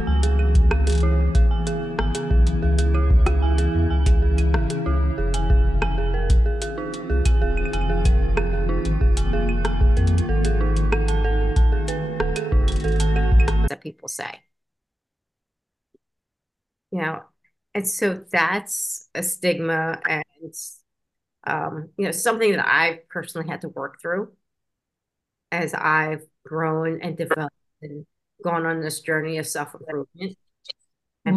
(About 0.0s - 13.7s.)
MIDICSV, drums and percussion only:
0, 0, Header, 1, 2, 480
1, 0, Start_track
1, 0, Tempo, 638298
1, 56, Time_signature, 4, 2, 24, 8
1, 10288, End_track
2, 0, Start_track
2, 0, Title_t, "Drums"
2, 174, Note_on_c, 9, 42, 98
2, 250, Note_off_c, 9, 42, 0
2, 294, Note_on_c, 9, 75, 36
2, 369, Note_off_c, 9, 75, 0
2, 414, Note_on_c, 9, 42, 54
2, 415, Note_on_c, 9, 36, 107
2, 490, Note_off_c, 9, 36, 0
2, 490, Note_off_c, 9, 42, 0
2, 534, Note_on_c, 9, 37, 123
2, 534, Note_on_c, 9, 75, 78
2, 610, Note_off_c, 9, 37, 0
2, 610, Note_off_c, 9, 75, 0
2, 655, Note_on_c, 9, 42, 92
2, 674, Note_off_c, 9, 42, 0
2, 674, Note_on_c, 9, 42, 78
2, 694, Note_off_c, 9, 42, 0
2, 694, Note_on_c, 9, 42, 60
2, 715, Note_off_c, 9, 42, 0
2, 715, Note_on_c, 9, 42, 52
2, 735, Note_off_c, 9, 42, 0
2, 735, Note_on_c, 9, 42, 42
2, 755, Note_off_c, 9, 42, 0
2, 755, Note_on_c, 9, 42, 34
2, 830, Note_off_c, 9, 42, 0
2, 1014, Note_on_c, 9, 42, 57
2, 1015, Note_on_c, 9, 36, 126
2, 1089, Note_off_c, 9, 42, 0
2, 1090, Note_off_c, 9, 36, 0
2, 1254, Note_on_c, 9, 42, 82
2, 1329, Note_off_c, 9, 42, 0
2, 1494, Note_on_c, 9, 37, 127
2, 1569, Note_off_c, 9, 37, 0
2, 1615, Note_on_c, 9, 42, 96
2, 1690, Note_off_c, 9, 42, 0
2, 1735, Note_on_c, 9, 36, 106
2, 1810, Note_off_c, 9, 36, 0
2, 1855, Note_on_c, 9, 42, 55
2, 1930, Note_off_c, 9, 42, 0
2, 2094, Note_on_c, 9, 42, 92
2, 2170, Note_off_c, 9, 42, 0
2, 2214, Note_on_c, 9, 75, 36
2, 2290, Note_off_c, 9, 75, 0
2, 2335, Note_on_c, 9, 36, 125
2, 2410, Note_off_c, 9, 36, 0
2, 2454, Note_on_c, 9, 37, 126
2, 2454, Note_on_c, 9, 42, 53
2, 2454, Note_on_c, 9, 75, 77
2, 2530, Note_off_c, 9, 37, 0
2, 2530, Note_off_c, 9, 42, 0
2, 2530, Note_off_c, 9, 75, 0
2, 2694, Note_on_c, 9, 42, 81
2, 2770, Note_off_c, 9, 42, 0
2, 3055, Note_on_c, 9, 36, 116
2, 3055, Note_on_c, 9, 42, 87
2, 3130, Note_off_c, 9, 36, 0
2, 3130, Note_off_c, 9, 42, 0
2, 3295, Note_on_c, 9, 42, 52
2, 3295, Note_on_c, 9, 75, 50
2, 3370, Note_off_c, 9, 42, 0
2, 3370, Note_off_c, 9, 75, 0
2, 3415, Note_on_c, 9, 37, 127
2, 3490, Note_off_c, 9, 37, 0
2, 3535, Note_on_c, 9, 42, 95
2, 3610, Note_off_c, 9, 42, 0
2, 4015, Note_on_c, 9, 42, 88
2, 4091, Note_off_c, 9, 42, 0
2, 4135, Note_on_c, 9, 36, 109
2, 4211, Note_off_c, 9, 36, 0
2, 4376, Note_on_c, 9, 37, 126
2, 4376, Note_on_c, 9, 75, 80
2, 4451, Note_off_c, 9, 37, 0
2, 4451, Note_off_c, 9, 75, 0
2, 4736, Note_on_c, 9, 36, 120
2, 4736, Note_on_c, 9, 42, 73
2, 4811, Note_off_c, 9, 36, 0
2, 4812, Note_off_c, 9, 42, 0
2, 4976, Note_on_c, 9, 42, 85
2, 5051, Note_off_c, 9, 42, 0
2, 5216, Note_on_c, 9, 42, 53
2, 5291, Note_off_c, 9, 42, 0
2, 5455, Note_on_c, 9, 42, 93
2, 5455, Note_on_c, 9, 75, 53
2, 5456, Note_on_c, 9, 36, 114
2, 5531, Note_off_c, 9, 36, 0
2, 5531, Note_off_c, 9, 42, 0
2, 5531, Note_off_c, 9, 75, 0
2, 5696, Note_on_c, 9, 75, 58
2, 5756, Note_off_c, 9, 75, 0
2, 5756, Note_on_c, 9, 75, 50
2, 5816, Note_off_c, 9, 75, 0
2, 5816, Note_on_c, 9, 42, 51
2, 5816, Note_on_c, 9, 75, 40
2, 5875, Note_off_c, 9, 75, 0
2, 5875, Note_on_c, 9, 75, 32
2, 5891, Note_off_c, 9, 42, 0
2, 5951, Note_off_c, 9, 75, 0
2, 6056, Note_on_c, 9, 36, 112
2, 6056, Note_on_c, 9, 42, 78
2, 6056, Note_on_c, 9, 75, 39
2, 6131, Note_off_c, 9, 36, 0
2, 6131, Note_off_c, 9, 42, 0
2, 6131, Note_off_c, 9, 75, 0
2, 6296, Note_on_c, 9, 37, 118
2, 6296, Note_on_c, 9, 75, 79
2, 6371, Note_off_c, 9, 37, 0
2, 6371, Note_off_c, 9, 75, 0
2, 6656, Note_on_c, 9, 42, 47
2, 6731, Note_off_c, 9, 42, 0
2, 6776, Note_on_c, 9, 36, 97
2, 6851, Note_off_c, 9, 36, 0
2, 6896, Note_on_c, 9, 42, 86
2, 6971, Note_off_c, 9, 42, 0
2, 7136, Note_on_c, 9, 75, 54
2, 7211, Note_off_c, 9, 75, 0
2, 7255, Note_on_c, 9, 37, 123
2, 7255, Note_on_c, 9, 42, 52
2, 7330, Note_off_c, 9, 37, 0
2, 7330, Note_off_c, 9, 42, 0
2, 7376, Note_on_c, 9, 36, 117
2, 7451, Note_off_c, 9, 36, 0
2, 7495, Note_on_c, 9, 42, 35
2, 7570, Note_off_c, 9, 42, 0
2, 7575, Note_on_c, 9, 42, 48
2, 7650, Note_off_c, 9, 42, 0
2, 7656, Note_on_c, 9, 42, 59
2, 7731, Note_off_c, 9, 42, 0
2, 7856, Note_on_c, 9, 42, 92
2, 7931, Note_off_c, 9, 42, 0
2, 8095, Note_on_c, 9, 42, 51
2, 8170, Note_off_c, 9, 42, 0
2, 8215, Note_on_c, 9, 37, 121
2, 8215, Note_on_c, 9, 75, 85
2, 8290, Note_off_c, 9, 37, 0
2, 8290, Note_off_c, 9, 75, 0
2, 8335, Note_on_c, 9, 42, 91
2, 8410, Note_off_c, 9, 42, 0
2, 8695, Note_on_c, 9, 36, 115
2, 8695, Note_on_c, 9, 42, 54
2, 8770, Note_off_c, 9, 42, 0
2, 8771, Note_off_c, 9, 36, 0
2, 8935, Note_on_c, 9, 42, 77
2, 9010, Note_off_c, 9, 42, 0
2, 9174, Note_on_c, 9, 37, 118
2, 9250, Note_off_c, 9, 37, 0
2, 9295, Note_on_c, 9, 42, 93
2, 9295, Note_on_c, 9, 75, 58
2, 9370, Note_off_c, 9, 42, 0
2, 9370, Note_off_c, 9, 75, 0
2, 9415, Note_on_c, 9, 36, 98
2, 9491, Note_off_c, 9, 36, 0
2, 9535, Note_on_c, 9, 42, 50
2, 9535, Note_on_c, 9, 75, 63
2, 9565, Note_off_c, 9, 42, 0
2, 9565, Note_on_c, 9, 42, 40
2, 9595, Note_off_c, 9, 42, 0
2, 9595, Note_on_c, 9, 42, 34
2, 9610, Note_off_c, 9, 75, 0
2, 9625, Note_off_c, 9, 42, 0
2, 9625, Note_on_c, 9, 42, 28
2, 9656, Note_off_c, 9, 42, 0
2, 9656, Note_on_c, 9, 42, 22
2, 9686, Note_off_c, 9, 42, 0
2, 9686, Note_on_c, 9, 42, 19
2, 9715, Note_off_c, 9, 42, 0
2, 9715, Note_on_c, 9, 42, 15
2, 9746, Note_off_c, 9, 42, 0
2, 9746, Note_on_c, 9, 42, 13
2, 9775, Note_off_c, 9, 42, 0
2, 9775, Note_on_c, 9, 42, 97
2, 9850, Note_off_c, 9, 42, 0
2, 9896, Note_on_c, 9, 75, 41
2, 9971, Note_off_c, 9, 75, 0
2, 10016, Note_on_c, 9, 36, 114
2, 10075, Note_on_c, 9, 75, 86
2, 10091, Note_off_c, 9, 36, 0
2, 10136, Note_on_c, 9, 37, 116
2, 10136, Note_on_c, 9, 42, 55
2, 10150, Note_off_c, 9, 75, 0
2, 10211, Note_off_c, 9, 37, 0
2, 10211, Note_off_c, 9, 42, 0
2, 10288, End_track
0, 0, End_of_file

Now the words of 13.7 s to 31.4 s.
that people say. You know, and so that's a stigma and, um, you know, something that I personally had to work through as I've grown and developed and gone on this journey of self-improvement. and